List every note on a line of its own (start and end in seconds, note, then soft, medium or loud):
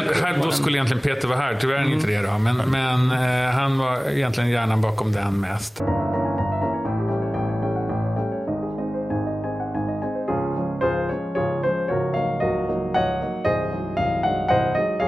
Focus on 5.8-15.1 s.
5.80 5.87 G1 medium
5.80 5.87 G2 medium
5.80 6.14 E3 medium
5.80 6.14 A#3 soft
5.80 6.15 C#4 medium
5.80 6.41 A#4 medium
5.80 5.95 C#5 medium
5.80 6.00 E5 medium
5.87 6.12 G1 medium
5.87 6.12 G2 medium
5.87 6.08 A#5 medium
6.00 6.20 E5 medium
6.13 6.36 E3 medium
6.13 6.36 A#3 medium
6.13 6.37 C#4 medium
6.13 6.33 A#5 medium
6.25 6.38 G#5 soft
6.38 6.62 G1 medium
6.38 6.62 G2 medium
6.38 6.58 A#5 medium
6.52 6.71 E5 medium
6.61 6.84 E3 medium
6.61 6.84 A#3 medium
6.61 6.84 C#4 medium
6.61 6.81 A#5 medium
6.74 6.86 C#5 medium
6.85 7.09 A1 medium
6.85 7.09 A2 medium
6.85 7.05 G5 medium
6.98 7.18 G4 medium
7.08 7.32 G3 soft
7.08 7.32 A3 soft
7.08 7.33 C#4 medium
7.08 7.30 G5 medium
7.22 7.44 C#5 medium
7.34 7.61 A1 medium
7.34 7.61 A2 medium
7.34 7.56 G5 medium
7.48 7.70 C#5 medium
7.62 7.87 G3 soft
7.62 7.87 A3 soft
7.62 7.87 C#4 medium
7.62 7.84 G5 medium
7.76 7.90 F#5 soft
7.89 8.17 A1 medium
7.89 8.17 A2 medium
7.89 8.12 G5 medium
8.03 8.26 C#5 soft
8.16 8.44 G3 soft
8.16 8.43 A3 soft
8.16 8.44 C#4 medium
8.16 8.40 G5 medium
8.32 8.47 C#5 soft
8.47 8.77 G#1 medium
8.47 8.77 G#2 medium
8.47 8.72 D#5 medium
8.62 8.88 G#4 soft
8.78 9.08 G#3 soft
8.78 9.08 C4 soft
8.78 9.08 D#4 medium
8.78 9.05 D#5 medium
8.94 9.21 C5 soft
9.10 9.43 G#1 medium
9.10 9.43 G#2 medium
9.10 9.37 G#5 medium
9.27 9.53 D#5 soft
9.43 9.70 G#3 soft
9.43 9.71 C4 soft
9.43 9.71 D#4 soft
9.43 9.68 G#5 medium
9.60 9.74 F#5 soft
9.74 10.01 G#1 medium
9.74 10.01 G#2 medium
9.74 9.96 G#5 medium
9.88 10.09 D#5 soft
10.02 10.26 G#3 soft
10.02 10.26 C4 soft
10.02 10.26 D#4 medium
10.02 10.23 G#5 medium
10.15 10.28 C5 soft
10.28 10.54 C#1 soft
10.28 10.54 C#2 medium
10.28 10.56 C#4 medium
10.28 10.79 F4 medium
10.28 10.81 G#4 medium
10.57 10.80 F3 soft
10.57 10.81 G#3 soft
10.57 10.81 C#4 soft
10.81 11.09 C#1 medium
10.81 11.09 C#2 medium
10.81 11.08 F4 medium
10.81 11.08 G#4 medium
10.81 11.09 C5 medium
11.09 11.35 F3 soft
11.09 11.35 G#3 soft
11.09 11.35 C#4 soft
11.09 11.34 C#5 medium
11.35 11.62 C#1 medium
11.35 11.62 C#2 medium
11.35 11.61 F4 medium
11.35 11.60 G#4 medium
11.35 11.62 C#5 medium
11.63 11.87 F3 soft
11.63 11.87 G#3 soft
11.63 11.87 C#4 soft
11.63 11.88 C5 medium
11.88 12.14 C#1 medium
11.88 12.14 C#2 medium
11.88 12.13 F#4 medium
11.88 12.13 A#4 medium
11.88 12.14 C#5 medium
12.14 12.39 F#3 soft
12.14 12.39 A#3 soft
12.14 12.40 D#4 soft
12.14 12.41 F5 medium
12.40 12.68 C#1 medium
12.40 12.68 C#2 medium
12.40 12.92 F#4 medium
12.40 12.92 A#4 medium
12.40 12.94 D#5 medium
12.68 12.92 F#3 soft
12.68 12.92 A#3 soft
12.68 12.93 D#4 soft
12.94 13.20 C#1 medium
12.94 13.20 C#2 medium
12.94 13.42 C#5 medium
12.94 13.42 D#5 medium
12.94 13.45 F#5 loud
13.22 13.44 F#3 soft
13.22 13.44 A#3 soft
13.22 13.44 D#4 medium
13.45 13.70 C1 soft
13.45 13.70 C2 medium
13.45 13.94 G#4 medium
13.45 13.94 C5 medium
13.45 13.97 D#5 medium
13.72 13.96 F#3 soft
13.72 13.96 G#3 soft
13.72 13.96 D#4 soft
13.97 14.25 C1 medium
13.97 14.25 C2 soft
13.97 14.25 F5 loud
14.23 14.49 F#3 soft
14.23 14.49 G#3 soft
14.23 14.49 D#4 soft
14.23 14.47 F#5 medium
14.48 14.76 C1 medium
14.48 14.76 C2 medium
14.48 14.74 C5 medium
14.48 14.73 D#5 medium
14.48 14.75 F#5 loud
14.75 14.98 F#3 soft
14.75 14.99 G#3 soft
14.75 14.99 D#4 medium
14.75 15.00 D#5 medium
15.00 15.07 C#1 medium
15.00 15.07 C#2 medium
15.00 15.07 G#4 medium
15.00 15.07 C#5 medium
15.00 15.07 F5 loud